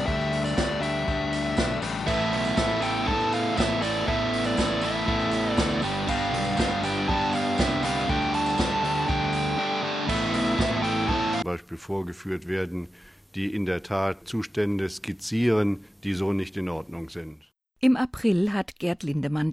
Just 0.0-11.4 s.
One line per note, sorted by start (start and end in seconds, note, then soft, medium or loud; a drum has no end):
0.06 0.54 D2 medium
0.06 0.56 D3 medium
0.06 0.56 G3 loud
0.06 0.57 A3 loud
0.06 0.57 D4 loud
0.06 0.57 G4 loud
0.06 0.44 E5 loud
0.06 kick loud
0.06 tambourine soft
0.21 tambourine soft
0.33 open hi-hat medium
0.33 tambourine soft
0.44 0.81 D5 medium
0.44 tambourine medium
0.57 1.04 D2 medium
0.57 0.79 D3 medium
0.57 0.80 G3 medium
0.57 0.81 A3 medium
0.57 0.81 D4 loud
0.57 0.81 G4 medium
0.57 kick loud
0.57 snare loud
0.57 tambourine loud
0.80 1.05 D3 medium
0.80 1.06 G3 medium
0.80 1.07 A3 medium
0.80 1.07 D4 medium
0.80 1.07 G4 medium
0.80 1.78 E5 medium
0.80 open hi-hat medium
0.80 tambourine medium
1.06 1.54 D2 medium
1.06 1.56 D3 medium
1.06 1.56 G3 loud
1.06 1.58 A3 loud
1.06 1.57 D4 loud
1.06 1.57 G4 loud
1.06 kick loud
1.06 tambourine soft
1.33 open hi-hat medium
1.33 tambourine medium
1.57 1.80 B1 medium
1.57 1.81 D3 medium
1.57 1.81 G3 medium
1.57 1.83 A3 medium
1.57 1.82 D4 loud
1.57 1.83 G4 loud
1.57 kick loud
1.57 snare loud
1.57 tambourine loud
1.70 tambourine soft
1.82 2.05 A1 medium
1.82 2.06 D3 medium
1.82 2.06 G3 loud
1.82 2.06 A3 medium
1.82 2.06 D4 medium
1.82 2.07 G4 medium
1.82 open hi-hat medium
1.82 tambourine medium
1.97 snare soft
2.06 2.33 A1 loud
2.06 2.55 A2 loud
2.06 2.55 E3 loud
2.06 2.56 A3 loud
2.06 2.56 B3 loud
2.06 2.57 E4 loud
2.06 2.57 A4 loud
2.06 2.85 E5 medium
2.06 kick loud
2.06 crash medium
2.32 2.56 B1 medium
2.32 open hi-hat medium
2.45 tambourine medium
2.56 3.09 A1 medium
2.56 2.79 A2 medium
2.56 2.80 E3 medium
2.56 2.80 A3 loud
2.56 2.81 B3 medium
2.56 2.81 E4 medium
2.56 2.82 A4 loud
2.56 kick loud
2.56 snare loud
2.56 tambourine loud
2.70 tambourine soft
2.81 3.04 A2 medium
2.81 3.05 E3 medium
2.81 3.05 A3 medium
2.81 3.06 B3 medium
2.81 3.05 E4 medium
2.81 3.07 A4 medium
2.81 3.07 G5 loud
2.81 open hi-hat medium
2.81 tambourine medium
3.05 3.55 A2 loud
3.05 3.54 A2 medium
3.05 3.55 E3 loud
3.05 3.56 A3 loud
3.05 3.56 B3 loud
3.05 3.56 E4 loud
3.05 3.57 A4 loud
3.05 3.31 A5 loud
3.05 kick loud
3.20 tambourine soft
3.32 3.58 F5 loud
3.32 open hi-hat medium
3.32 tambourine medium
3.56 4.04 A1 medium
3.56 3.80 A2 medium
3.56 3.80 E3 medium
3.56 3.80 A3 loud
3.56 3.82 B3 loud
3.56 3.81 E4 medium
3.56 3.83 A4 loud
3.56 3.81 E5 loud
3.56 kick loud
3.56 tambourine loud
3.60 snare loud
3.70 tambourine soft
3.81 4.05 A2 medium
3.81 4.06 E3 medium
3.81 4.06 A3 medium
3.81 4.06 B3 medium
3.81 4.07 E4 loud
3.81 4.08 A4 medium
3.81 4.06 D5 medium
3.81 open hi-hat loud
3.81 tambourine medium
4.06 4.54 A1 loud
4.06 4.55 A2 loud
4.06 4.56 E3 loud
4.06 4.56 A3 loud
4.06 4.57 B3 loud
4.06 4.57 E4 loud
4.06 4.58 A4 loud
4.06 4.43 E5 medium
4.06 kick loud
4.33 open hi-hat medium
4.44 4.84 D5 medium
4.44 tambourine medium
4.56 5.04 A1 medium
4.56 4.82 A2 medium
4.56 4.82 E3 medium
4.56 4.83 A3 medium
4.56 4.83 B3 medium
4.56 4.83 E4 loud
4.56 4.84 A4 medium
4.56 kick loud
4.56 snare loud
4.56 tambourine loud
4.81 5.05 A2 medium
4.81 5.06 E3 medium
4.81 5.06 A3 medium
4.81 5.06 B3 medium
4.81 5.06 E4 medium
4.81 5.07 A4 loud
4.81 5.52 E5 medium
4.81 open hi-hat medium
4.81 tambourine medium
5.06 5.57 A1 medium
5.06 5.56 A2 loud
5.06 5.57 E3 loud
5.06 5.57 A3 medium
5.06 5.57 B3 loud
5.06 5.58 E4 loud
5.06 5.59 A4 loud
5.06 kick loud
5.19 tambourine soft
5.31 open hi-hat medium
5.31 tambourine medium
5.52 5.80 D5 medium
5.57 5.81 D2 medium
5.57 5.81 A2 medium
5.57 5.82 E3 medium
5.57 5.82 A3 medium
5.57 5.82 B3 medium
5.57 5.82 E4 loud
5.57 5.84 A4 medium
5.57 kick loud
5.57 snare loud
5.57 tambourine medium
5.70 tambourine soft
5.82 6.32 G1 medium
5.82 6.04 G2 loud
5.82 6.05 D3 medium
5.82 6.07 G3 loud
5.82 6.08 B3 loud
5.82 6.09 D4 loud
5.82 6.10 G4 loud
5.82 open hi-hat medium
5.82 tambourine medium
6.05 6.56 G2 loud
6.05 6.56 D3 loud
6.05 6.57 G3 loud
6.05 6.57 B3 loud
6.05 kick loud
6.05 crash loud
6.09 6.58 D4 loud
6.09 6.58 G4 loud
6.09 6.80 F5 medium
6.32 6.56 B1 medium
6.32 open hi-hat medium
6.45 tambourine medium
6.57 7.10 G1 loud
6.57 6.81 G2 medium
6.57 6.82 D3 medium
6.57 6.82 G3 medium
6.57 6.82 B3 medium
6.57 6.83 D4 medium
6.57 6.84 G4 loud
6.57 kick loud
6.57 snare loud
6.57 tambourine medium
6.71 tambourine soft
6.82 7.06 G2 medium
6.82 7.07 D3 medium
6.82 7.07 G3 medium
6.82 7.07 B3 medium
6.82 7.07 D4 medium
6.82 7.08 G4 medium
6.82 7.08 G5 loud
6.82 open hi-hat medium
6.82 tambourine medium
7.08 7.56 G2 loud
7.08 7.55 G2 loud
7.08 7.57 D3 medium
7.08 7.57 G3 medium
7.08 7.58 B3 loud
7.08 7.59 D4 loud
7.08 7.59 G4 loud
7.08 7.34 A5 loud
7.08 kick loud
7.21 tambourine soft
7.33 7.56 F5 loud
7.33 open hi-hat medium
7.33 tambourine medium
7.58 8.05 C2 medium
7.58 7.82 G2 medium
7.58 7.83 D3 loud
7.58 7.83 G3 medium
7.58 7.83 B3 loud
7.58 7.83 D4 loud
7.58 7.84 G4 loud
7.58 7.84 E5 loud
7.58 kick loud
7.58 snare loud
7.58 tambourine loud
7.83 8.07 G2 loud
7.83 8.07 D3 loud
7.83 8.07 G3 medium
7.83 8.07 B3 medium
7.83 8.07 D4 medium
7.83 8.08 G4 loud
7.83 8.09 F5 loud
7.83 open hi-hat loud
7.83 tambourine medium
7.98 snare soft
8.08 8.54 D2 loud
8.08 8.57 D3 loud
8.08 8.58 G3 loud
8.08 8.58 A3 loud
8.08 8.59 D4 loud
8.08 8.58 G4 loud
8.08 8.58 A4 loud
8.08 8.34 G5 loud
8.08 kick loud
8.08 tambourine soft
8.22 tambourine soft
8.34 9.08 A5 loud
8.34 open hi-hat loud
8.34 tambourine soft
8.46 tambourine medium
8.58 9.04 D2 medium
8.58 8.82 D3 medium
8.58 8.82 G3 medium
8.58 8.83 A3 medium
8.58 8.84 D4 medium
8.58 8.85 G4 medium
8.58 8.83 A4 loud
8.58 kick loud
8.58 snare loud
8.58 tambourine loud
8.70 tambourine soft
8.84 9.07 D3 medium
8.84 9.07 G3 medium
8.84 9.08 A3 medium
8.84 9.09 D4 medium
8.84 9.09 G4 loud
8.84 9.08 A4 medium
8.84 open hi-hat medium
8.95 tambourine soft
9.08 9.54 D2 medium
9.08 9.56 D3 loud
9.08 9.56 G3 loud
9.08 9.58 A3 loud
9.08 9.57 D4 loud
9.08 9.57 G4 loud
9.08 9.58 A4 loud
9.08 9.79 G5 medium
9.08 kick loud
9.08 tambourine soft
9.33 open hi-hat medium
9.33 tambourine medium
9.45 tambourine soft
9.57 9.81 D3 medium
9.57 9.82 G3 medium
9.57 9.83 A3 medium
9.57 9.82 D4 loud
9.57 9.83 G4 loud
9.57 9.83 A4 loud
9.82 10.06 D3 medium
9.82 10.06 G3 medium
9.82 10.06 A3 medium
9.82 10.07 D4 loud
9.82 10.07 G4 medium
9.82 10.07 A4 loud
10.06 10.33 A1 loud
10.06 10.56 A2 loud
10.06 10.57 E3 loud
10.06 10.57 A3 loud
10.06 10.57 B3 loud
10.06 10.58 E4 loud
10.06 10.59 A4 loud
10.06 10.79 E5 medium
10.06 kick loud
10.06 crash loud
10.33 10.56 B1 loud
10.33 open hi-hat loud
10.57 11.10 A1 medium
10.57 10.80 A2 medium
10.57 10.80 E3 loud
10.57 10.81 A3 medium
10.57 10.81 B3 medium
10.57 10.81 E4 loud
10.57 10.82 A4 loud
10.57 kick loud
10.57 snare loud
10.81 11.06 A2 medium
10.81 11.07 E3 medium
10.81 11.05 A3 medium
10.81 11.06 B3 medium
10.81 11.06 E4 medium
10.81 11.08 A4 medium
10.81 11.08 G5 loud
10.81 open hi-hat medium
11.06 11.43 A2 loud
11.06 11.43 E3 loud
11.06 11.43 A3 loud
11.06 11.43 B3 loud
11.06 11.43 E4 loud
11.06 11.43 A4 loud
11.06 11.34 A5 loud
11.06 kick loud
11.33 11.43 F5 loud
11.33 open hi-hat medium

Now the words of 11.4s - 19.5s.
Beispiel vorgeführt werden, die in der Tat Zustände skizzieren, die so nicht in Ordnung sind. Im April hat Gerd Lindemann